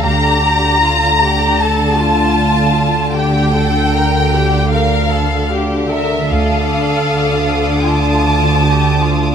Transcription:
X:1
M:4/4
L:1/8
Q:1/4=77
K:Gdor
V:1 name="Violin section"
z8 | z8 | [d'_e']8 |]
V:2 name="Violin section"
b4 a4 | g4 f2 z e | f4 a4 |]
V:3 name="Violin section"
G2 F G A F3 | G A B G B A G B | A4 F2 G F |]
V:4 name="Cello section" clef=bass
D,8- | D,8 | D,8 |]
V:5 name="Double bass section" clef=bass
D,,2 z6 | z8 | D,,2 z6 |]
V:6 name="Synth drone" clef=bass
D,,8- | D,,8 | D,,8 |]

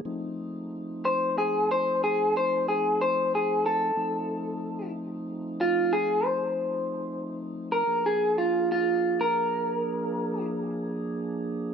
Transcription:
X:1
M:12/8
L:1/16
Q:3/8=61
K:Fmix
V:1 name="Clean electric guitar"
z6 c2 _A2 c2 A2 c2 A2 c2 A2 =A2- | A6 z4 F2 _A2 c8- c B- | B _A2 F2 F3 B8 z8 |]
V:2 name="Tonewheel organ"
[F,A,CE]24 | [F,A,CE]24 | [F,B,D_A]24 |]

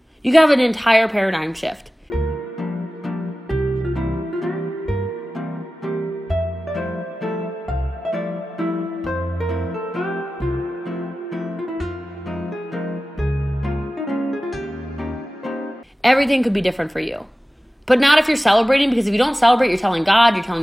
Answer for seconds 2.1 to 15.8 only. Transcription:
X:1
M:3/4
L:1/16
Q:"Swing" 1/4=131
K:F
V:1 name="Hollow-body jazz guitar"
B8 z4 | G3 F E3 F G4 | B8 G4 | e3 d c4 A4 |
f3 e d4 E4 | c3 B3 A2 G4 | F8 z2 F E | [K:Fm] F6 A2 B4 |
A4 F3 E D2 A F | G8 c4 |]
V:2 name="Hollow-body jazz guitar"
z4 [F,G,B,D]2 z2 [F,G,B,D]2 z2 | z4 [E,G,B,C]2 z2 [E,G,B,C]2 z2 | z4 [E,G,B,C]2 z2 [E,G,B,C]2 z2 | z4 [F,G,A,E]2 z2 [F,G,A,E]2 z2 |
z4 [F,G,A,E]2 z2 [F,G,A,E]2 z2 | z4 [F,A,CE]2 z2 [F,A,CE]2 z2 | z4 [F,A,CE]2 z2 [F,A,CE]2 z2 | [K:Fm] z4 [F,A,CE]2 z2 [F,A,CE]2 z2 |
z4 [A,B,DF]2 z2 [A,B,DF]2 z2 | z4 [B,DEG]2 z2 [B,DEG]2 z2 |]
V:3 name="Upright bass" clef=bass
D,,2 z8 z2 | C,,8 z4 | G,,2 z8 z2 | F,,8 z4 |
C,,2 z8 z2 | F,,8 z4 | C,,2 z8 z2 | [K:Fm] F,,8 z4 |
D,,8 z4 | E,,8 z4 |]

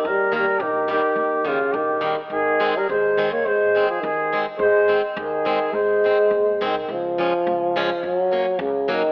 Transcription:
X:1
M:2/4
L:1/16
Q:1/4=105
K:Ab
V:1 name="Trumpet"
B2 B2 G2 G2- | G2 F2 G3 z | A3 B c3 d | c3 A A3 z |
c3 z A4 | c6 z2 | [K:Db] z8 | z8 |]
V:2 name="Steel-string acoustic guitar" clef=bass
z2 [E,G,B,]2 z2 [E,G,B,]2 | z2 [E,G,B,]2 z2 [E,G,B,]2 | z2 [E,A,C]2 z2 [E,A,C]2 | z2 [E,A,C]2 z2 [E,A,C]2 |
z2 [E,A,C]2 z2 [E,A,C]2 | z2 [E,A,C]2 z2 [E,A,C]2 | [K:Db] z2 [F,A,D]2 z2 [F,A,D]2 | z2 [G,B,D]2 z2 [G,B,D]2 |]
V:3 name="Euphonium" clef=bass
G,2 G,2 E,2 E,2- | E,2 D,2 E,3 z | E,3 G, A,3 B, | A,3 F, E,3 z |
A,3 z E,4 | A,6 E,2 | [K:Db] F,8 | G,4 D,2 E,2 |]
V:4 name="Upright bass" clef=bass
E,,4 B,,,4 | E,,4 B,,,4 | A,,,4 E,,4 | A,,,4 E,,4 |
A,,,4 E,,4 | A,,,4 B,,,2 C,,2 | [K:Db] D,,4 D,,4 | G,,4 D,,4 |]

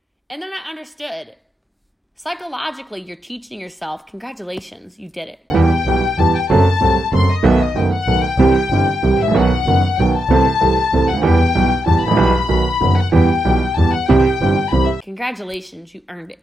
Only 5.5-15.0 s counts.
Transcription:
X:1
M:3/4
L:1/16
Q:1/4=190
K:Em
V:1 name="Violin section"
g8 a2 g2 | a8 c'2 ^d2 | e2 ^d2 g2 f4 g2- | g8- g2 e2 |
f8 g2 a2- | a8- a2 f2 | g8 a2 b2- | b8- b2 f2 |
g8 a2 f2 | g8 b2 e2 |]
V:2 name="Upright piano" clef=bass
[E,,E,G,B,G]2 z2 [B,,,B,,E,G,B,G]2 z2 [E,,E,G,B,G]2 z2 | [F,,F,A,CA]2 z2 [C,,C,F,A,CA]2 z2 [F,,F,A,CA]2 z2 | [B,,,B,,^D,A,B,F]2 z2 [F,,,F,,D,A,B,F]2 z2 [B,,,B,,D,A,B,F]2 z2 | [C,,C,E,G,CG]2 z2 [G,,,G,,E,G,CG]2 z2 [C,,C,E,G,CG]2 z/2 ^G,,,/2 A,,,/2 ^A,,,/2 |
[B,,,B,,^D,F,B,F]2 z2 [F,,,F,,D,F,B,F]2 z2 [B,,,B,,D,F,B,F]2 z2 | [C,,C,E,A,CA]2 z2 [C,,C,E,A,CA]2 z2 [C,,C,E,A,CA]2 z/2 ^C,,/2 D,,/2 ^D,,/2 | [E,,E,G,B,G]2 z2 [B,,,B,,E,G,B,G]2 z2 [E,,E,G,B,G]2 z/2 ^G,,,/2 A,,,/2 ^A,,,/2 | [B,,,B,,E,G,B,G]2 z2 [B,,,B,,^D,F,B,F]2 z2 [F,,,F,,D,F,B,F]2 z2 |
[E,,E,G,B,G]2 z2 [B,,,B,,E,G,B,G]2 z2 [E,,E,G,B,G]2 z2 | [C,,C,E,G,CG]2 z2 [G,,,G,,E,G,CG]2 z2 [C,,C,E,G,CG]2 z2 |]
V:3 name="Double bass" clef=bass
E,,2 z2 B,,,2 z2 E,,2 z2 | F,,,2 z2 C,,2 z2 F,,,2 z2 | B,,,2 z2 F,,,2 z2 B,,,2 z2 | C,,2 z2 G,,,2 z2 C,,2 A,,,2 |
B,,,2 z2 F,,,2 z2 B,,,2 z2 | C,,2 z2 C,,2 z2 C,,2 D,,2 | E,,2 z2 B,,,2 z2 E,,2 A,,,2 | B,,,2 z2 B,,,2 z2 F,,,2 z2 |
E,,2 z2 B,,,2 z2 E,,2 z2 | C,,2 z2 G,,,2 z2 C,,2 z2 |]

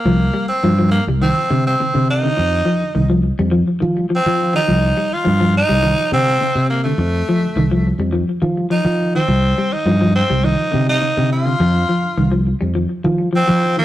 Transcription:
X:1
M:4/4
L:1/16
Q:1/4=104
K:Cdor
V:1 name="Tenor saxophone"
B,3 C3 B,2 C3 C3 E2- | E6 z6 C3 E- | E3 F3 E4 C4 B, A,- | A,6- A, z4 z E3 C- |
C3 E3 C2 E3 E3 F2- | F6 z6 C3 B, |]
V:2 name="Clean electric guitar" clef=bass
F,2 G,2 F, F,2 G, E,2 D,2 C, D,2 D, | z2 F,2 E, F,2 G, F,2 E,2 F, F,2 E, | F,2 G,2 F, F,2 G, E,2 D,2 C, z2 D, | z2 F,2 E, F,2 G, F,2 E,2 F, z2 E, |
z2 G,2 F, F,2 G, E,2 D,2 C, D,2 D, | F,2 F,2 E, F,2 G, F,2 E,2 F, F,2 E, |]
V:3 name="Fingered electric bass" clef=bass
C,,2 z2 G,,3 C,,2 z C,2 z C,3 | F,,2 z2 C,,3 F,,2 z F,2 z F,3 | C,,2 z2 G,,3 C,,2 z C,2 z C,3 | F,,2 z2 C,,3 F,,2 z F,2 z F,3 |
C,,2 z2 G,,3 C,,2 z C,2 z C,3 | F,,2 z2 C,,3 F,,2 z F,2 z F,3 |]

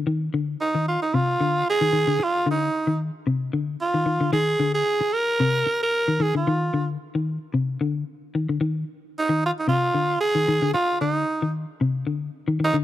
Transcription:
X:1
M:4/4
L:1/16
Q:"Swing 16ths" 1/4=112
K:Fdor
V:1 name="Tenor saxophone"
z4 E2 F E F4 A4 | F2 E4 z6 F4 | A3 A3 B4- B B3 A F- | F3 z12 z |
z4 E2 F E F4 A4 | F2 E4 z8 E2 |]
V:2 name="Clean electric guitar" clef=bass
E,2 D,2 z E,2 z C,2 D,2 z E, E, D, | z2 D,2 z E,2 z C,2 D,2 z E, E, D, | E,2 D,2 z4 C,2 z3 E, E, D, | E,2 D,2 z E,2 z C,2 D,2 z2 E, D, |
E,2 z3 E,2 z C,2 D,2 z E, E, D, | z2 D,2 z E,2 z C,2 D,2 z E, E, D, |]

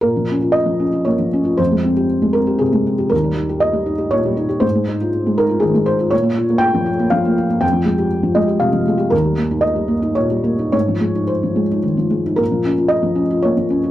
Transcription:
X:1
M:3/4
L:1/16
Q:1/4=118
K:Bbdor
V:1 name="Felt piano"
B4 e4 d4 | c6 B2 A4 | B4 e4 d4 | c6 B2 A2 c2 |
d4 g4 f4 | g6 e2 f2 z2 | B4 e4 d4 | d4 c4 z4 |
B4 e4 d4 |]
V:2 name="Felt piano"
B,, F, D F2 F, D F B, F, D F | F,, A, C G2 A, C G C, A, C G | E,, G, E G2 G, E G B,, G, E G | A,, A, E F2 A, E F E, A, E F |
B,, B, F B,2 F, F B, F, B, F B, | F,, F, A, G2 F, A, G C, F, A, G | E,, G, B, E2 G, B, E B,, G, B, E | A,, F, A, E2 F, A, E E, F, A, E |
B,, F, D F2 F, D F B, F, D F |]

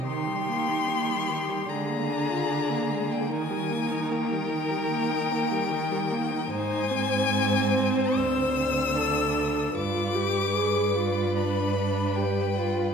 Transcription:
X:1
M:4/4
L:1/16
Q:1/4=74
K:Eb
V:1 name="Violin"
c'8 b6- b g | a4 g12 | a8 =e'8 | d'8 =b4 g4 |]
V:2 name="Violin"
G8 A8 | B16 | c4 c8 =A4 | =B16 |]
V:3 name="Viola"
E, G, B, E B, G, E, G, A, B, D F D B, A, B, | E, G, B, E B, G, E, G, B, E B, G, E, G, B, E | E2 C8- C2 D4 | F2 G2 A2 F2 D2 D2 G2 F2 |]
V:4 name="Cello" clef=bass
E,8 D,8 | E,16 | A,,8 D,,8 | G,,16 |]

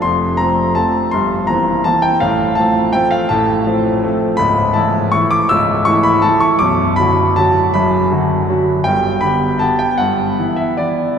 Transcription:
X:1
M:3/4
L:1/8
Q:1/4=163
K:F
V:1 name="Grand piano"
c'2 b2 a2 | c'2 b2 a g | f2 a2 g f | a6 |
[K:Bm] b2 a2 c' d' | e'2 c' b a c' | d'2 b2 a2 | b4- b z |
g2 b2 a g | f3 e d2 |]
V:2 name="Grand piano" clef=bass
[F,,,F,,]2 [F,A,C]2 [F,A,C]2 | [G,,,G,,]2 [E,B,C]2 [E,B,C]2 | [A,,,A,,]2 [F,A,C]2 [F,A,C]2 | [A,,,A,,]2 [F,A,C]2 [F,A,C]2 |
[K:Bm] [C,,,C,,]2 [E,A,E]2 [E,A,E]2 | [C,,,C,,]2 [E,A,E]2 [E,A,E]2 | [B,,,,B,,,]2 [D,F,F]2 [D,F,F]2 | [F,,,F,,]2 [D,F,F]2 [D,F,F]2 |
[G,,,G,,]2 [D,B,G]2 [D,B,G]2 | [G,,,G,,]2 [E,B,E]2 [E,B,E]2 |]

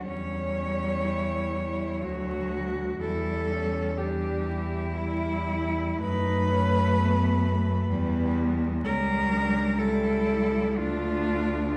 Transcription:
X:1
M:3/4
L:1/8
Q:1/4=62
K:Edor
V:1 name="Cello"
c4- c z | A2 G2 E2 | B4- B z | [K:Aphr] B2 A2 F2 |]
V:2 name="Cello"
C2 E E F2 | E C D E3 | _E C B, A, B,2 | [K:Aphr] ^C D E2 D2 |]
V:3 name="Cello" clef=bass
G,4 F,2 | G,2 G,2 G,2 | A,4 G,2 | [K:Aphr] G,2 G,2 A,2 |]
V:4 name="Cello" clef=bass
E,,4 D,,2 | E,,6 | F,,4 E,,2 | [K:Aphr] ^C,,4 D,,2 |]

